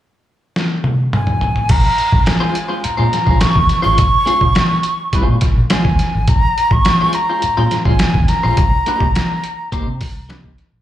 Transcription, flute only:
0, 0, Header, 1, 2, 480
1, 0, Start_track
1, 0, Tempo, 573614
1, 1416, Time_signature, 4, 2, 24, 8
1, 9047, End_track
2, 0, Start_track
2, 0, Title_t, "Flute"
2, 0, Program_c, 0, 73
2, 961, Note_on_c, 0, 80, 83
2, 1429, Note_on_c, 0, 82, 90
2, 1441, Note_off_c, 0, 80, 0
2, 1889, Note_off_c, 0, 82, 0
2, 1894, Note_on_c, 0, 80, 75
2, 2376, Note_on_c, 0, 82, 92
2, 2389, Note_off_c, 0, 80, 0
2, 2846, Note_on_c, 0, 85, 115
2, 2858, Note_off_c, 0, 82, 0
2, 3202, Note_off_c, 0, 85, 0
2, 3207, Note_on_c, 0, 85, 118
2, 4512, Note_off_c, 0, 85, 0
2, 4785, Note_on_c, 0, 80, 91
2, 5261, Note_on_c, 0, 82, 103
2, 5274, Note_off_c, 0, 80, 0
2, 5626, Note_on_c, 0, 85, 113
2, 5638, Note_off_c, 0, 82, 0
2, 5981, Note_on_c, 0, 82, 97
2, 5994, Note_off_c, 0, 85, 0
2, 6572, Note_on_c, 0, 80, 95
2, 6585, Note_off_c, 0, 82, 0
2, 6935, Note_on_c, 0, 82, 99
2, 6948, Note_off_c, 0, 80, 0
2, 8615, Note_off_c, 0, 82, 0
2, 9047, End_track
0, 0, End_of_file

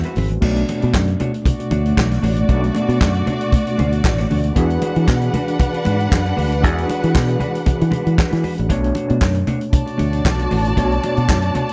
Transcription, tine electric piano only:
0, 0, Header, 1, 2, 480
1, 0, Start_track
1, 0, Tempo, 517688
1, 390, Time_signature, 4, 2, 24, 8
1, 10875, End_track
2, 0, Start_track
2, 0, Title_t, "Tine electric piano"
2, 0, Program_c, 0, 4
2, 0, Control_c, 0, 64, 127
2, 0, Note_on_c, 0, 56, 68
2, 0, Note_on_c, 0, 64, 64
2, 0, Note_on_c, 0, 66, 63
2, 0, Note_on_c, 0, 71, 71
2, 0, Note_on_c, 0, 72, 77
2, 105, Note_off_c, 0, 56, 0
2, 110, Note_off_c, 0, 64, 0
2, 113, Note_off_c, 0, 66, 0
2, 118, Note_off_c, 0, 71, 0
2, 121, Note_off_c, 0, 72, 0
2, 378, Note_on_c, 0, 47, 82
2, 386, Note_on_c, 0, 57, 74
2, 396, Note_on_c, 0, 62, 72
2, 404, Control_c, 0, 64, 0
2, 406, Note_on_c, 0, 74, 82
2, 575, Control_c, 0, 64, 127
2, 2266, Note_off_c, 0, 47, 0
2, 2270, Note_off_c, 0, 57, 0
2, 2275, Note_off_c, 0, 62, 0
2, 2280, Note_off_c, 0, 74, 0
2, 2305, Note_on_c, 0, 47, 78
2, 2317, Note_on_c, 0, 57, 72
2, 2324, Note_on_c, 0, 62, 72
2, 2338, Note_on_c, 0, 74, 85
2, 4190, Note_off_c, 0, 47, 0
2, 4196, Note_off_c, 0, 57, 0
2, 4199, Note_off_c, 0, 62, 0
2, 4206, Note_off_c, 0, 74, 0
2, 4222, Note_on_c, 0, 52, 83
2, 4233, Note_on_c, 0, 62, 67
2, 4242, Control_c, 0, 64, 0
2, 4247, Note_on_c, 0, 66, 74
2, 4251, Note_on_c, 0, 68, 84
2, 4401, Control_c, 0, 64, 127
2, 6108, Note_off_c, 0, 52, 0
2, 6113, Note_off_c, 0, 62, 0
2, 6121, Note_off_c, 0, 66, 0
2, 6123, Note_off_c, 0, 68, 0
2, 6127, Note_on_c, 0, 52, 78
2, 6139, Note_on_c, 0, 62, 79
2, 6152, Note_on_c, 0, 66, 75
2, 6160, Note_on_c, 0, 68, 83
2, 8021, Note_off_c, 0, 52, 0
2, 8027, Note_off_c, 0, 62, 0
2, 8033, Note_off_c, 0, 66, 0
2, 8037, Note_off_c, 0, 68, 0
2, 8058, Note_on_c, 0, 47, 72
2, 8063, Note_on_c, 0, 57, 70
2, 8078, Note_on_c, 0, 62, 74
2, 8081, Control_c, 0, 64, 0
2, 8085, Note_on_c, 0, 73, 87
2, 8244, Control_c, 0, 64, 127
2, 9946, Note_off_c, 0, 47, 0
2, 9948, Note_off_c, 0, 57, 0
2, 9956, Note_off_c, 0, 62, 0
2, 9959, Note_off_c, 0, 73, 0
2, 9977, Note_on_c, 0, 47, 84
2, 9983, Note_on_c, 0, 57, 67
2, 9993, Note_on_c, 0, 62, 65
2, 10004, Note_on_c, 0, 73, 86
2, 10875, Note_off_c, 0, 47, 0
2, 10875, Note_off_c, 0, 57, 0
2, 10875, Note_off_c, 0, 62, 0
2, 10875, Note_off_c, 0, 73, 0
2, 10875, End_track
0, 0, End_of_file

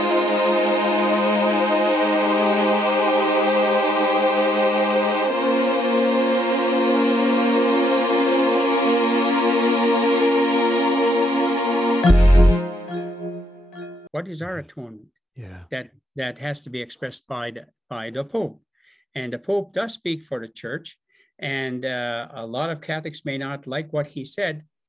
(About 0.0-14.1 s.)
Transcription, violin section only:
0, 0, Header, 1, 2, 480
1, 0, Start_track
1, 0, Key_signature, -4, "minor"
1, 0, Tempo, 500000
1, 13509, End_track
2, 0, Start_track
2, 0, Title_t, "Violin section"
2, 0, Program_c, 0, 48
2, 0, Note_on_c, 0, 56, 76
2, 0, Note_on_c, 0, 63, 64
2, 0, Note_on_c, 0, 65, 66
2, 0, Note_on_c, 0, 72, 76
2, 1831, Note_off_c, 0, 65, 0
2, 1857, Note_on_c, 0, 67, 67
2, 5067, Note_off_c, 0, 63, 0
2, 5069, Note_off_c, 0, 56, 0
2, 5076, Note_off_c, 0, 67, 0
2, 5115, Note_on_c, 0, 65, 65
2, 5116, Note_on_c, 0, 61, 67
2, 5117, Note_on_c, 0, 58, 73
2, 8314, Note_off_c, 0, 72, 0
2, 8357, Note_on_c, 0, 70, 76
2, 11566, Note_off_c, 0, 65, 0
2, 11567, Note_off_c, 0, 58, 0
2, 11567, Note_off_c, 0, 61, 0
2, 11571, Note_off_c, 0, 70, 0
2, 11589, Note_on_c, 0, 65, 62
2, 11592, Note_on_c, 0, 72, 77
2, 11594, Note_on_c, 0, 56, 72
2, 11595, Note_on_c, 0, 63, 66
2, 11973, Note_off_c, 0, 65, 0
2, 11975, Note_off_c, 0, 72, 0
2, 11976, Note_off_c, 0, 56, 0
2, 11976, Note_off_c, 0, 63, 0
2, 13509, End_track
0, 0, End_of_file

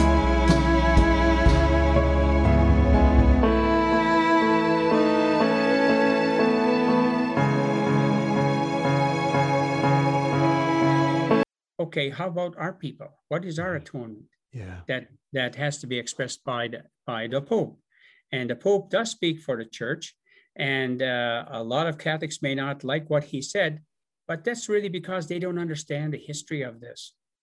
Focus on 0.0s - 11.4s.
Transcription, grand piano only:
0, 0, Header, 1, 2, 480
1, 0, Start_track
1, 0, Tempo, 983607
1, 1676, Time_signature, 4, 2, 24, 8
1, 5579, End_track
2, 0, Start_track
2, 0, Title_t, "Grand piano"
2, 0, Program_c, 0, 0
2, 0, Control_c, 0, 64, 127
2, 0, Note_on_c, 0, 49, 70
2, 0, Note_on_c, 0, 56, 52
2, 231, Note_off_c, 0, 49, 0
2, 238, Note_on_c, 0, 49, 52
2, 469, Note_off_c, 0, 56, 0
2, 477, Note_on_c, 0, 56, 55
2, 706, Note_off_c, 0, 49, 0
2, 713, Note_on_c, 0, 49, 64
2, 949, Note_off_c, 0, 56, 0
2, 956, Note_on_c, 0, 56, 57
2, 957, Note_on_c, 0, 73, 70
2, 1180, Note_off_c, 0, 73, 0
2, 1189, Note_off_c, 0, 49, 0
2, 1196, Note_on_c, 0, 49, 55
2, 1196, Note_on_c, 0, 76, 63
2, 1419, Note_off_c, 0, 76, 0
2, 1426, Note_off_c, 0, 56, 0
2, 1433, Note_on_c, 0, 56, 51
2, 1435, Note_on_c, 0, 80, 67
2, 1659, Note_off_c, 0, 80, 0
2, 1661, Note_off_c, 0, 49, 0
2, 1667, Note_off_c, 0, 56, 0
2, 1674, Note_on_c, 0, 57, 77
2, 1683, Control_c, 0, 64, 0
2, 1762, Control_c, 0, 64, 127
2, 1906, Note_off_c, 0, 57, 0
2, 1913, Note_on_c, 0, 57, 55
2, 2148, Note_off_c, 0, 57, 0
2, 2156, Note_on_c, 0, 57, 51
2, 2390, Note_off_c, 0, 57, 0
2, 2397, Note_on_c, 0, 57, 64
2, 2629, Note_off_c, 0, 57, 0
2, 2637, Note_on_c, 0, 57, 66
2, 2869, Note_off_c, 0, 57, 0
2, 2876, Note_on_c, 0, 57, 68
2, 3112, Note_off_c, 0, 57, 0
2, 3119, Note_on_c, 0, 57, 59
2, 3351, Note_off_c, 0, 57, 0
2, 3358, Note_on_c, 0, 57, 49
2, 3590, Note_off_c, 0, 57, 0
2, 3595, Note_on_c, 0, 49, 75
2, 3602, Control_c, 0, 64, 0
2, 3699, Control_c, 0, 64, 127
2, 3831, Note_off_c, 0, 49, 0
2, 3838, Note_on_c, 0, 49, 59
2, 4071, Note_off_c, 0, 49, 0
2, 4078, Note_on_c, 0, 49, 56
2, 4310, Note_off_c, 0, 49, 0
2, 4317, Note_on_c, 0, 49, 62
2, 4552, Note_off_c, 0, 49, 0
2, 4559, Note_on_c, 0, 49, 68
2, 4791, Note_off_c, 0, 49, 0
2, 4798, Note_on_c, 0, 49, 71
2, 5032, Note_off_c, 0, 49, 0
2, 5040, Note_on_c, 0, 49, 61
2, 5272, Note_off_c, 0, 49, 0
2, 5279, Note_on_c, 0, 49, 53
2, 5510, Note_off_c, 0, 49, 0
2, 5518, Note_on_c, 0, 57, 84
2, 5523, Control_c, 0, 64, 0
2, 5579, Note_off_c, 0, 57, 0
2, 5579, End_track
0, 0, End_of_file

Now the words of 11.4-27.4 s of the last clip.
Okay, how about our people? What is our atonement? Yeah. that that has to be expressed by the by the Pope, and the Pope does speak for the Church, and uh, a lot of Catholics may not like what he said, but that's really because they don't understand the history of this.